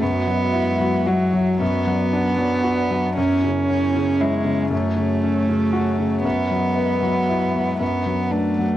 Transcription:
Already playing: analog synth pad F#4
0.01 grand piano F#2, analog synth pad G#3 E5, cello B3
0.28 grand piano F#3
0.53 grand piano E4
0.80 grand piano F#3
1.06 cello F#3, grand piano F#4
1.34 grand piano F#3
1.61 grand piano F#2, cello B3, analog synth pad B3 D5
1.87 grand piano F#3
2.13 grand piano D4
2.38 grand piano F#3
2.64 grand piano F#4
2.91 grand piano F#3
3.17 grand piano F#2, cello C#4, analog synth pad E4 C#5
3.44 grand piano C#3
3.70 grand piano C#4
3.96 grand piano C#3
4.20 cello G#3, grand piano E4
4.45 grand piano C#3
4.70 grand piano F#2, cello A3, analog synth pad A3 F#4
4.96 grand piano C#3
5.23 grand piano C#4
5.49 grand piano C#3
5.73 grand piano F#4
5.99 grand piano C#3
6.24 grand piano F#2, analog synth pad G#3 E5, cello B3
6.51 grand piano F#3
6.77 grand piano B3
7.03 grand piano F#3
7.29 grand piano E4
7.56 grand piano F#3
7.80 grand piano F#2, cello B3, analog synth pad B3 D4 B4
8.06 grand piano F#3
8.31 cello A3, grand piano D4
8.59 grand piano F#3

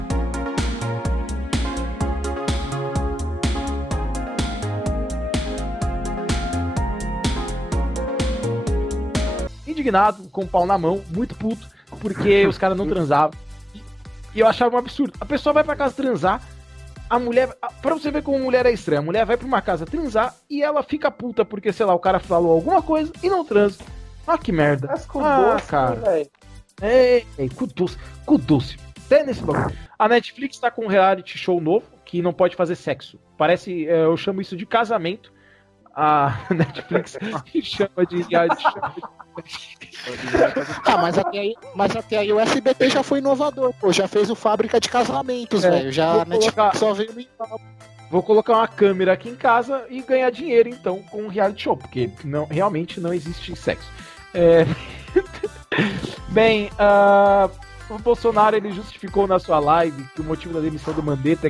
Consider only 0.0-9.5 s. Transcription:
Already playing: analog synth pad G#3
0.10 analog synth bass A#1, analog synth pad A#3 C#4, synth keys C#4 F4 A#4, kick, closed hi-hat
0.34 synth keys C#4 F4 A#4, closed hi-hat
0.46 synth keys C#4 F4 A#4
0.58 analog synth bass A#1, kick, snare, closed hi-hat
0.81 analog synth bass A#2, synth keys C#4 F4 A#4, closed hi-hat
1.05 analog synth bass A#1, kick, closed hi-hat
1.29 analog synth bass C2, closed hi-hat
1.53 analog synth bass A#1, kick, snare, closed hi-hat
1.65 synth keys C#4 F4 C5
1.77 analog synth bass A#1, closed hi-hat
2.00 analog synth bass C#2, analog synth pad C#3 F4 G#4, synth keys C#4 F4 G#4, kick, closed hi-hat
2.24 synth keys C#4 F4 G#4, closed hi-hat
2.36 synth keys C#4 F4 G#4
2.48 analog synth bass C#2, kick, snare, closed hi-hat
2.72 analog synth bass C#3, synth keys C#4 F4 G#4, closed hi-hat
2.96 analog synth bass C#2, kick, closed hi-hat
3.19 analog synth bass D#2, closed hi-hat
3.43 analog synth bass C#2, kick, snare, closed hi-hat
3.55 synth keys C#4 F4 G#4
3.67 analog synth bass C#2, closed hi-hat
3.91 analog synth bass G#1, analog synth pad G#3 A#3 C4, synth keys C4 D#4 G#4, kick, closed hi-hat
4.15 synth keys C4 D#4 G#4, soft synth lead F5, closed hi-hat
4.27 synth keys C4 D#4 G#4
4.39 analog synth bass G#1, kick, snare, closed hi-hat
4.62 analog synth bass G#2, synth keys C4 D#4 G#4, soft synth lead D#5, closed hi-hat
4.86 analog synth bass G#1, kick, closed hi-hat
5.10 analog synth bass A#1, soft synth lead D#5, closed hi-hat
5.34 analog synth bass G#1, kick, snare, closed hi-hat
5.46 synth keys C4 D#4 G#4
5.58 analog synth bass G#1, soft synth lead F5, closed hi-hat
5.82 analog synth bass F1, analog synth pad F3, synth keys C4 F4 G#4, kick, closed hi-hat
6.05 synth keys C4 F4 G#4, closed hi-hat
6.17 synth keys C4 F4 G#4
6.29 analog synth bass F1, soft synth lead F5, kick, snare, closed hi-hat
6.53 analog synth bass F2, synth keys C4 F4 G#4, closed hi-hat
6.77 analog synth bass F1, soft synth lead A#5, kick, closed hi-hat
7.00 analog synth bass F#1, closed hi-hat
7.24 analog synth bass F1, kick, snare, closed hi-hat
7.36 synth keys C4 F4 G#4
7.48 analog synth bass F1, closed hi-hat
7.72 analog synth bass A#1, analog synth pad A#3 C#4, synth keys C#4 F4 A#4, kick, closed hi-hat
7.96 synth keys C#4 F4 A#4, soft synth lead C5, closed hi-hat
8.08 synth keys C#4 F4 A#4
8.20 analog synth bass A#1, kick, snare, closed hi-hat
8.43 analog synth bass A#2, synth keys C#4 F4 A#4, soft synth lead A#4, closed hi-hat
8.67 analog synth bass A#1, soft synth lead G#4, kick, closed hi-hat
8.91 analog synth bass C2, closed hi-hat
9.15 analog synth bass A#1, soft synth lead D#5, kick, snare, closed hi-hat
9.27 synth keys C#4 F4 A#4
9.39 analog synth bass A#1, soft synth lead C#5, closed hi-hat

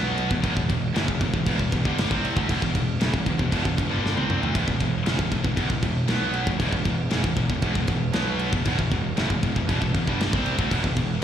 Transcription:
Already playing: picked electric bass B1, distorted electric guitar B2 F#3 B3
0.18 crash
0.29 picked electric bass E1, distorted electric guitar E2 B2, kick
0.42 picked electric bass E1, distorted electric guitar E2 B2, kick, crash
0.56 picked electric bass E1, distorted electric guitar E2 B2, kick
0.69 picked electric bass E1, distorted electric guitar E2 B2, kick, crash
0.94 picked electric bass F#1, distorted electric guitar F#2 C#3, snare, crash
1.07 picked electric bass E1, distorted electric guitar E2 B2, kick
1.21 picked electric bass E1, distorted electric guitar E2 B2, kick, crash
1.34 picked electric bass E1, distorted electric guitar E2 B2, kick
1.46 picked electric bass E1, distorted electric guitar E2 B2, kick, crash
1.59 picked electric bass E1, distorted electric guitar E2 B2, kick
1.72 picked electric bass E1, distorted electric guitar E2 B2, kick, crash
1.85 picked electric bass G1, distorted electric guitar G2 D3 G3, kick
1.98 snare, crash
2.10 picked electric bass C2, distorted electric guitar C3 G3 C4, kick
2.24 crash
2.36 picked electric bass D2, distorted electric guitar D3 A3, kick
2.49 picked electric bass E1, distorted electric guitar E2 B2, kick, crash
2.62 picked electric bass E1, distorted electric guitar E2 B2, kick
2.74 picked electric bass E1, distorted electric guitar E2 B2, kick, crash
3.00 picked electric bass F#1, distorted electric guitar F#2 C#3, snare, crash
3.12 picked electric bass E1, distorted electric guitar E2 B2, kick
3.26 picked electric bass E1, distorted electric guitar E2 B2, kick, crash
3.38 picked electric bass E1, distorted electric guitar E2 B2, kick
3.51 picked electric bass E1, distorted electric guitar E2 B2, kick, crash
3.63 picked electric bass E1, distorted electric guitar E2 B2, kick
3.77 picked electric bass E1, distorted electric guitar E2 B2, kick, crash
3.89 picked electric bass G1, distorted electric guitar G2 D3 G3
4.06 snare
4.15 picked electric bass C2, distorted electric guitar C3 G3 C4, high tom
4.30 mid tom
4.41 picked electric bass D2, distorted electric guitar D3 A3, floor tom
4.54 picked electric bass E1, distorted electric guitar E2 B2, kick, crash
4.67 picked electric bass E1, distorted electric guitar E2 B2, kick
4.80 picked electric bass E1, distorted electric guitar E2 B2, kick, crash
5.06 picked electric bass F#1, distorted electric guitar F#2 C#3, snare, crash
5.18 picked electric bass E1, distorted electric guitar E2 B2, kick
5.31 picked electric bass E1, distorted electric guitar E2 B2, kick, crash
5.44 picked electric bass E1, distorted electric guitar E2 B2, kick
5.56 picked electric bass E1, distorted electric guitar E2 B2, kick, crash
5.69 picked electric bass E1, distorted electric guitar E2 B2, kick
5.82 picked electric bass E1, distorted electric guitar E2 B2, kick, crash
6.08 picked electric bass B1, distorted electric guitar B2 F#3 B3, snare, crash
6.33 crash
6.47 picked electric bass E1, distorted electric guitar E2 B2, kick
6.59 picked electric bass E1, distorted electric guitar E2 B2, kick, crash
6.72 picked electric bass E1, distorted electric guitar E2 B2, kick
6.85 picked electric bass E1, distorted electric guitar E2 B2, kick, crash
7.10 picked electric bass F#1, distorted electric guitar F#2 C#3, snare, crash
7.23 picked electric bass E1, distorted electric guitar E2 B2, kick
7.36 picked electric bass E1, distorted electric guitar E2 B2, kick, crash
7.50 picked electric bass E1, distorted electric guitar E2 B2, kick
7.62 picked electric bass E1, distorted electric guitar E2 B2, kick, crash
7.75 picked electric bass E1, distorted electric guitar E2 B2, kick
7.87 picked electric bass E1, distorted electric guitar E2 B2, kick, crash
8.13 picked electric bass B1, distorted electric guitar B2 F#3 B3, snare, crash
8.39 crash
8.53 picked electric bass E1, distorted electric guitar E2 B2, kick
8.65 picked electric bass E1, distorted electric guitar E2 B2, kick, crash
8.79 picked electric bass E1, distorted electric guitar E2 B2, kick
8.91 picked electric bass E1, distorted electric guitar E2 B2, kick, crash
9.17 picked electric bass F#1, distorted electric guitar F#2 C#3, snare, crash
9.30 picked electric bass E1, distorted electric guitar E2 B2, kick
9.43 picked electric bass E1, distorted electric guitar E2 B2, kick, crash
9.55 picked electric bass E1, distorted electric guitar E2 B2, kick
9.69 picked electric bass E1, distorted electric guitar E2 B2, kick, crash
9.82 picked electric bass E1, distorted electric guitar E2 B2, kick
9.95 picked electric bass E1, distorted electric guitar E2 B2, kick, crash
10.07 picked electric bass G1, distorted electric guitar G2 D3 G3, kick
10.21 snare, crash
10.33 picked electric bass C2, distorted electric guitar C3 G3 C4, kick
10.46 crash
10.58 picked electric bass D2, distorted electric guitar D3 A3, kick
10.71 picked electric bass E1, distorted electric guitar E2 B2, kick, crash
10.83 picked electric bass E1, distorted electric guitar E2 B2, kick
10.96 picked electric bass E1, distorted electric guitar E2 B2, kick, crash

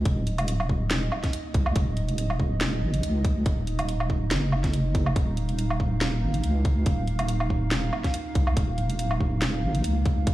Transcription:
Already playing: analog synth pad A#3 D#4 D#5
0.05 wobble bass D#1, kick, closed hi-hat
0.27 closed hi-hat
0.38 closed hi-hat, low woodblock
0.48 closed hi-hat
0.60 low woodblock
0.69 kick
0.91 snare, closed hi-hat
1.12 low woodblock
1.24 kick, snare, closed hi-hat
1.33 closed hi-hat
1.54 wobble bass C2, kick, closed hi-hat
1.66 low woodblock
1.76 wobble bass D#1, kick, closed hi-hat
1.97 closed hi-hat
2.09 closed hi-hat
2.18 closed hi-hat
2.30 low woodblock
2.40 kick
2.61 snare, closed hi-hat
2.82 wobble bass G#1
2.94 closed hi-hat
3.03 wobble bass C#2, closed hi-hat
3.25 kick, closed hi-hat
3.46 wobble bass D#1, kick, closed hi-hat
3.67 closed hi-hat
3.79 closed hi-hat, low woodblock
3.89 closed hi-hat
4.00 low woodblock
4.10 kick
4.31 wobble bass F#1, snare, closed hi-hat
4.52 low woodblock
4.64 kick, snare, closed hi-hat
4.74 closed hi-hat
4.95 kick, closed hi-hat
5.06 low woodblock
5.16 wobble bass D#1, analog synth pad F5, kick, closed hi-hat
5.37 closed hi-hat
5.49 closed hi-hat
5.59 closed hi-hat
5.70 low woodblock
5.80 kick
6.01 snare, closed hi-hat
6.22 wobble bass G#1
6.34 closed hi-hat
6.43 wobble bass C#2, closed hi-hat
6.65 kick, closed hi-hat
6.86 wobble bass D#1, kick, closed hi-hat
7.08 closed hi-hat
7.19 closed hi-hat, low woodblock
7.29 closed hi-hat
7.40 low woodblock
7.50 kick
7.71 snare, closed hi-hat
7.93 low woodblock
8.04 kick, snare, closed hi-hat
8.14 closed hi-hat
8.35 wobble bass C2, kick, closed hi-hat
8.47 low woodblock
8.57 wobble bass D#1, kick, closed hi-hat
8.78 closed hi-hat
8.90 closed hi-hat
8.99 closed hi-hat
9.11 low woodblock
9.21 kick
9.42 snare, closed hi-hat
9.63 wobble bass G#1
9.75 closed hi-hat
9.84 wobble bass C#2, closed hi-hat
10.05 kick, closed hi-hat
10.27 wobble bass D#1, kick, closed hi-hat

